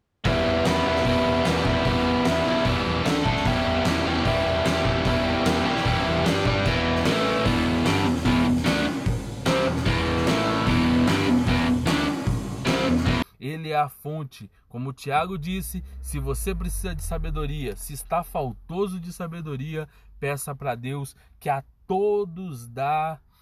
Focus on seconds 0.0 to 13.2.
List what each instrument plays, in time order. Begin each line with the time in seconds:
0.25 picked electric bass E1, overdriven electric guitar E2 B2 E3 G3 B3 E4, kick, open hi-hat
0.46 picked electric bass E1
0.65 picked electric bass E1, overdriven electric guitar E2 B2 E3 G3 B3 E4, snare, open hi-hat
0.84 picked electric bass E1, overdriven electric guitar E2 B2 E3 G3 B3 E4
0.96 snare
1.04 picked electric bass E1, overdriven electric guitar E2 B2 E3 G3 B3 E4, kick, open hi-hat
1.26 picked electric bass E1
1.44 picked electric bass E1, overdriven electric guitar E2 B2 E3 G3 B3 E4, snare, open hi-hat
1.64 picked electric bass E1, overdriven electric guitar E2 B2 E3 G3 B3 E4, kick
1.85 picked electric bass E1, overdriven electric guitar E2 B2 E3 G3 B3 E4, kick, open hi-hat
2.25 picked electric bass E1, overdriven electric guitar E2 B2 E3 G3 B3 E4, snare, open hi-hat
2.45 picked electric bass B1, overdriven electric guitar E2 B2 E3 G3 B3 E4
2.64 picked electric bass E1, overdriven electric guitar E2 B2 E3 G3 B3 E4, kick, open hi-hat
2.85 picked electric bass E2
3.04 overdriven electric guitar D3 A3 D4 A4, snare, open hi-hat
3.24 picked electric bass D2, overdriven electric guitar D3 A3 D4 A4, kick
3.36 snare
3.45 picked electric bass E1, overdriven electric guitar E2 B2 E3 G3 E4 G4, kick, open hi-hat
3.65 picked electric bass E1
3.84 picked electric bass E1, overdriven electric guitar E2 B2 E3 G3 E4 G4, snare, open hi-hat
4.04 picked electric bass E1, overdriven electric guitar E2 B2 E3 G3 E4 G4
4.23 picked electric bass E1, overdriven electric guitar E2 B2 E3 G3 E4 G4, kick, open hi-hat
4.45 picked electric bass E1
4.64 picked electric bass E1, overdriven electric guitar E2 B2 E3 G3 E4 G4, snare, open hi-hat
4.84 picked electric bass E1, overdriven electric guitar E2 B2 E3 G3 E4 G4, kick
5.04 picked electric bass E1, overdriven electric guitar E2 B2 E3 G3 E4 G4, kick, open hi-hat
5.44 picked electric bass E1, overdriven electric guitar E2 B2 E3 G3 E4 G4, snare, open hi-hat
5.63 picked electric bass B1, overdriven electric guitar E2 B2 E3 G3 E4 G4
5.77 snare
5.85 picked electric bass E1, overdriven electric guitar E2 B2 E3 G3 E4 G4, kick, open hi-hat
6.06 picked electric bass E2
6.24 picked electric bass G1, overdriven electric guitar G3 D4 G4 D5, snare, open hi-hat
6.45 picked electric bass G1, overdriven electric guitar G3 D4 G4 D5, kick
6.64 picked electric bass E1, overdriven electric guitar E2 B2 E3, kick, crash
6.96 snare
7.04 picked electric bass A1, overdriven electric guitar A2 E3 A3, snare, open hi-hat
7.44 picked electric bass E1, overdriven electric guitar E2 B2 E3, kick, open hi-hat
7.84 picked electric bass G1, overdriven electric guitar G2 D3 G3, snare, open hi-hat
8.05 picked electric bass E1, overdriven electric guitar E2 B2
8.16 snare
8.25 picked electric bass E1, overdriven electric guitar E2 B2 E3, kick, open hi-hat
8.45 picked electric bass E1, overdriven electric guitar E2 B2
8.56 snare
8.64 picked electric bass D2, overdriven electric guitar D3 A3 D4, snare, open hi-hat
9.06 kick, open hi-hat
9.46 picked electric bass C2, overdriven electric guitar C3 G3 C4, snare, open hi-hat
9.66 picked electric bass E1, overdriven electric guitar E2 B2
9.76 snare
9.85 picked electric bass E1, overdriven electric guitar E2 B2 E3, kick, open hi-hat
10.17 snare
10.26 picked electric bass A1, overdriven electric guitar A2 E3 A3, snare, open hi-hat
10.66 picked electric bass E1, overdriven electric guitar E2 B2 E3, kick, open hi-hat
11.06 picked electric bass G1, overdriven electric guitar G2 D3 G3, snare, open hi-hat
11.26 picked electric bass E1, overdriven electric guitar E2 B2
11.47 picked electric bass E1, overdriven electric guitar E2 B2 E3, kick, open hi-hat
11.66 picked electric bass E1, overdriven electric guitar E2 B2
11.86 picked electric bass D2, overdriven electric guitar D3 A3 D4, snare, open hi-hat
12.27 kick, open hi-hat
12.65 picked electric bass C2, overdriven electric guitar C3 G3 C4, snare, open hi-hat
12.86 picked electric bass E1, overdriven electric guitar E2 B2
12.97 snare
13.05 picked electric bass E1, overdriven electric guitar E2 B2 E3, kick, open hi-hat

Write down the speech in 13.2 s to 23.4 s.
Ele é a fonte. Como o Tiago disse, se você precisa de sabedoria, se está faltoso de sabedoria, peça para Deus que a todos dá